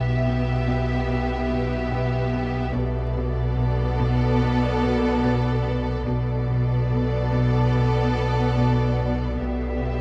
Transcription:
Already playing: double bass section B1, sub bass B1, cello section B2, viola section B3, violin section G4 E5, ambient pad G4 B4 E5
0.26 cello section B2
0.67 cello section B2
1.09 cello section B2
1.51 cello section B2
1.91 cello section B2
2.33 cello section B2
2.74 sub bass B1, double bass section B1, cello section B2, viola section B3, ambient pad A4 B4 D5, violin section A4 D5
3.16 cello section B2
3.58 cello section B2
3.99 cello section B2
4.42 cello section B2
4.83 cello section B2
5.24 cello section B2
5.66 cello section B2
6.07 double bass section B1, sub bass B1, cello section B2, viola section B3, violin section A4 D5, ambient pad A4 B4 D5
6.49 cello section B2
6.91 cello section B2
7.33 cello section B2
7.75 cello section B2
8.17 cello section B2
8.59 cello section B2
9.00 cello section B2
9.39 sub bass B1, double bass section B1, cello section B2, viola section B3, ambient pad G4 B4 E5, violin section G4 E5
9.82 cello section B2

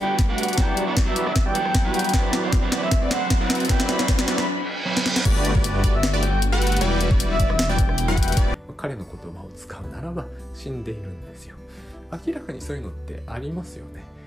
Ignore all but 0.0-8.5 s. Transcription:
Already playing: detuned saw bass G1, string section A3 B3 D4 F#4 G4, riser
0.00 clean electric guitar G3 B3 D4 F#4 B4, soft synth lead G5
0.19 kick, snare, closed hi-hat
0.28 clean electric guitar G3 B3 D4 F#4 D5, analog polysynth A3 F#4 G4 B4 F#5
0.38 closed hi-hat
0.43 closed hi-hat
0.48 closed hi-hat
0.53 clean electric guitar F#3, closed hi-hat
0.57 detuned saw bass E1, string section E3 F#3 G3, analog polysynth G3 E4 F#4 B4 D5, clean electric guitar B3 D4 E4 G4, soft synth lead G5, kick, snare, closed hi-hat
0.77 closed hi-hat
0.86 clean electric guitar F#3 B3 D4 E4 A4, analog polysynth G3 E4 F#4 B4 D5
0.97 kick, snare, closed hi-hat
1.06 clean electric guitar F#3 B3 D4 E4 G4, soft synth lead E5
1.16 analog polysynth G3 E4 F#4 B4 D5, closed hi-hat
1.25 clean electric guitar F#3 B3 D4 E4 G4, soft synth lead E5, cross-stick
1.36 kick, snare, closed hi-hat
1.46 analog polysynth G3 E4 F#4 B4 D5, soft synth lead G5
1.54 clean electric guitar F#3 B3 D4 E4 A4, closed hi-hat
1.65 cross-stick
1.75 kick, snare, closed hi-hat
1.84 clean electric guitar F#3 B3 D4 E4 B4, analog polysynth G3 E4 F#4 B4 F#5
1.94 soft synth lead G5, closed hi-hat
1.99 closed hi-hat
2.04 closed hi-hat
2.09 clean electric guitar F#3 C4, closed hi-hat
2.13 detuned saw bass D1, analog polysynth C4 E4 F#4 B4 D5, string section C4 D4, clean electric guitar D4 E4 B4, kick, snare, closed hi-hat
2.33 snare, closed hi-hat
2.42 clean electric guitar F#3 C4 D4 E4 C5, analog polysynth C4 E4 F#4 B4 D5
2.52 kick, snare, closed hi-hat
2.62 clean electric guitar F#3 C4 D4 E4 B4
2.72 analog polysynth C4 E4 F#4 B4 D5, snare, closed hi-hat
2.81 clean electric guitar F#3 C4 D4 E4 B4, soft synth lead E5
2.91 kick, snare, closed hi-hat
3.02 analog polysynth C4 E4 F#4 B4 D5, soft synth lead D5
3.10 clean electric guitar F#3 C4 D4 E4 C5, soft synth lead F#5, snare, closed hi-hat
3.30 kick, snare, closed hi-hat
3.40 clean electric guitar F#3 C4 D4 E4 D5, analog polysynth C4 E4 F#4 B4 F#5
3.50 snare, closed hi-hat
3.55 closed hi-hat
3.60 closed hi-hat
3.65 clean electric guitar F#3, closed hi-hat
3.69 detuned saw bass C2, clean electric guitar C4 D4 E4 B4, analog polysynth C4 E4 F#4 B4 D5, string section F#4, soft synth lead G5, kick, snare, closed hi-hat
3.80 snare
3.89 soft synth lead B5, snare, closed hi-hat
3.98 clean electric guitar F#3 C4 D4 E4 C5, analog polysynth C4 E4 F#4 B4 D5, snare
4.08 kick, snare, closed hi-hat
4.18 clean electric guitar F#3 C4 D4 E4 B4, snare
4.28 analog polysynth C4 E4 F#4 B4 D5, snare, closed hi-hat
4.37 clean electric guitar F#3 C4 D4 E4 B4, soft synth lead B5, snare
4.47 reverse cymbal
4.85 clean electric guitar F#3 C4 D4 E4 B4
4.97 snare
5.05 clean electric guitar F#3 C4 D4 E4 B4, snare
5.16 snare
5.25 detuned saw bass G1, string section D3 G3 A3 B3 F#4, analog polysynth A3 F#4 G4 B4 D5, synth pluck D5, kick, closed hi-hat, crash
5.45 closed hi-hat
5.55 analog polysynth A3 F#4 G4 B4 D5, synth pluck D5, kick
5.64 closed hi-hat
5.84 analog polysynth A3 F#4 G4 B4 D5, synth pluck D5, kick, closed hi-hat
5.94 soft synth lead E5
6.03 snare, closed hi-hat
6.13 analog polysynth A3 F#4 G4 B4 D5, synth pluck D5, soft synth lead D5
6.23 soft synth lead G5, closed hi-hat
6.42 closed hi-hat
6.52 analog polysynth A3 F#4 G4 B4 F#5, synth pluck F#5
6.62 closed hi-hat
6.67 closed hi-hat
6.72 closed hi-hat
6.77 closed hi-hat
6.81 detuned saw bass E1, string section F#3 G3 E4, analog polysynth G3 E4 F#4 B4 D5, synth pluck D5, soft synth lead G5, closed hi-hat
7.01 closed hi-hat
7.11 analog polysynth G3 E4 F#4 B4 D5, synth pluck D5, kick
7.20 closed hi-hat
7.30 soft synth lead E5
7.39 analog polysynth G3 E4 F#4 B4 D5, synth pluck D5, kick, closed hi-hat
7.50 soft synth lead E5, cross-stick
7.59 snare, closed hi-hat
7.69 analog polysynth G3 E4 F#4 B4 D5, synth pluck D5, soft synth lead G5
7.78 kick, closed hi-hat
7.89 cross-stick
7.98 closed hi-hat
8.08 analog polysynth G3 E4 F#4 B4 F#5, synth pluck F#5
8.17 soft synth lead G5, kick, closed hi-hat
8.23 closed hi-hat
8.28 closed hi-hat
8.32 closed hi-hat
8.37 detuned saw bass D1, string section F#3 C4, analog polysynth C4 E4 F#4 B4 D5, synth pluck D5, kick, closed hi-hat

